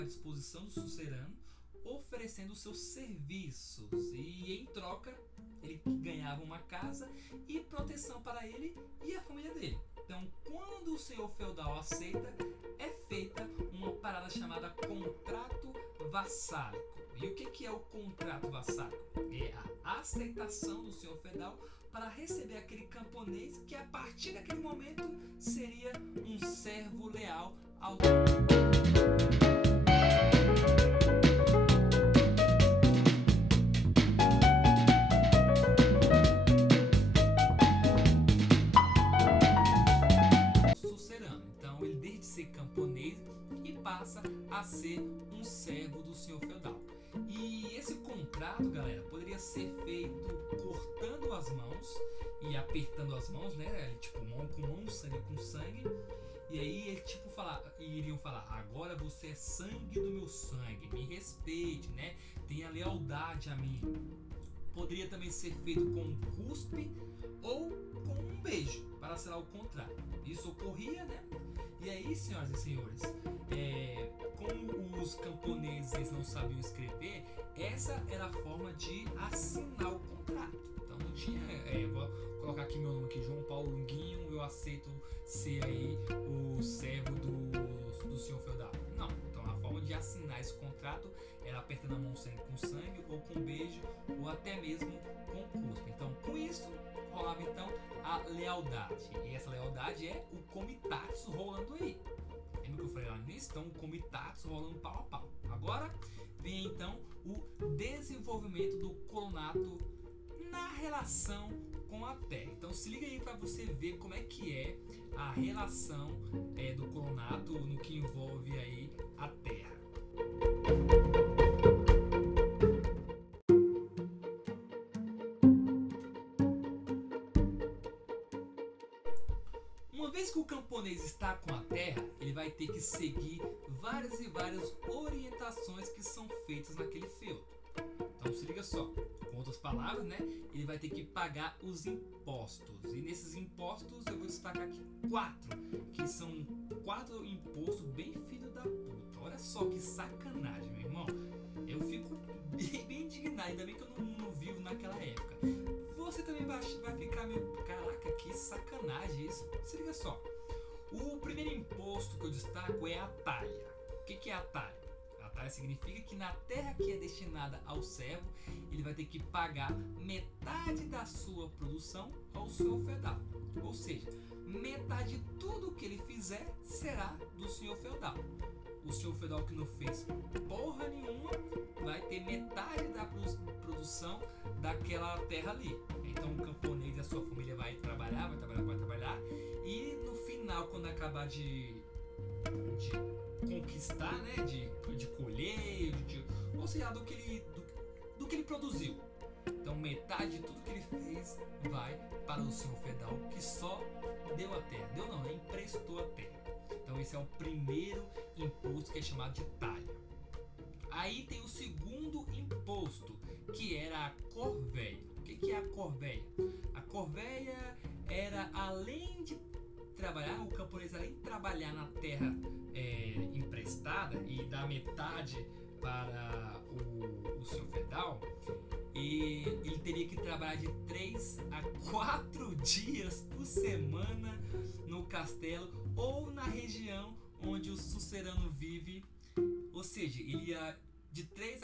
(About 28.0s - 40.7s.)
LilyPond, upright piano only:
<<
  \new Staff \with { instrumentName = "Upright piano" } { \time 4/4 \key cis \dorian \tempo 4 = 132 <cis' e' gis' ais' cis'' fis''>8 r8 <cis' e' gis' ais'>8 r8 <cis' e' gis' b'>8 r8 <cis' e' gis' dis''>8 r8 | \tuplet 3/2 { fis''8 e''8 cis''8 b'8 gis'8 cis''8 b'8 cis''8 b'8 b'8 cis''8 gis'8 } | r8 b'8 cis''8 dis''8 cis''2~ | cis''8 r4 gis''8 fis''8 gis''8 fis''8 e''8 |
\tuplet 3/2 { dis''8 cis''8 b'8 b'8 cis''8 dis''8~ } dis''8 cis''8 b'8 r8 | dis''8 fis''8 gis''8 dis''8 r4. b''8 | \tuplet 3/2 { gis''8 fis''8 e''8 fis''8 ais''8 gis''8 fis''8 e''8 gis''8 fis''4 e''8 } | }
  \new Staff \with { instrumentName = "Upright piano" } { \clef bass \time 4/4 \key cis \dorian r1 | <e gis cis'>4. r4 <e gis cis'>8 r4 | <dis fis b>2~ <dis fis b>8 <dis fis b>8 r4 | r4. <cis fis ais>4. r4 |
r4. <dis fis b>8 r2 | r4. <dis gis b>8 r2 | r8 <e gis ais>2.~ <e gis ais>8 | }
>>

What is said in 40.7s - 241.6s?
sucerano. Então ele deixa de ser camponês e passa a ser um servo do senhor feudal. E esse contrato, galera, poderia ser feito cortando as mãos e apertando as mãos, né? Tipo, mão com mão, sangue com sangue. E aí ele tipo falar, iriam falar, agora você é sangue do meu sangue, me respeite, né? Tenha lealdade a mim. Poderia também ser feito com cuspe ou com um beijo para selar o contrato. Isso ocorria, né? E aí, senhoras e senhores, é, como os camponeses não sabiam escrever, essa era a forma de assinar o contrato. Então não tinha, é, vou colocar aqui meu nome aqui, João Paulo Lunguinho, eu aceito ser aí o servo do, do senhor feudal. Não, então forma de assinar esse contrato era apertando a mão sangue com sangue, ou com beijo, ou até mesmo com cuspe. Então com isso rolava então a lealdade. E essa lealdade é o comitatus rolando aí. Lembra que eu falei lá nisso? Então, o comitatus rolando pau a pau. Agora vem então o desenvolvimento do colonato na relação com a Terra. Então se liga aí para você ver como é que é a relação é, do colonato no que envolve camponês está com a terra, ele vai ter que seguir várias e várias orientações que são feitas naquele feudo. Então se liga só, com outras palavras, né? Ele vai ter que pagar os impostos. E nesses impostos eu vou destacar aqui quatro, que são quatro impostos bem filho da puta. Olha só que sacanagem, meu irmão. Eu fico bem, bem indignado, ainda bem que eu não, não vivo naquela época você também vai, vai ficar meio. Caraca, que sacanagem isso. Se liga só. O primeiro imposto que eu destaco é a talha. O que, é a talha? A talha significa que na terra que é destinada ao servo, ele vai ter que pagar metade da sua produção ao senhor feudal. Ou seja, metade de tudo que ele fizer será do senhor feudal. O senhor feudal que não fez porra nenhuma vai ter metade da produção daquela terra ali. Então o camponês e a sua família vai trabalhar, vai trabalhar, vai trabalhar. E no final, quando acabar de, de conquistar, né? De, de colher, de, ou seja, do que, ele, do, do que ele produziu. Então metade de tudo que ele fez vai para o senhor feudal que só deu a terra. Deu não, emprestou a terra. Então esse é o primeiro imposto que é chamado de talha. Aí tem o segundo imposto, que era a corvéia. O que, é a corvéia? A corvéia era além de trabalhar, o camponês além de trabalhar na terra é, emprestada e dar metade para o, o seu feudal, e ele teria que trabalhar de 3 a 4 dias por semana no castelo ou na região onde o sucerano vive. Ou seja, ele ia de 3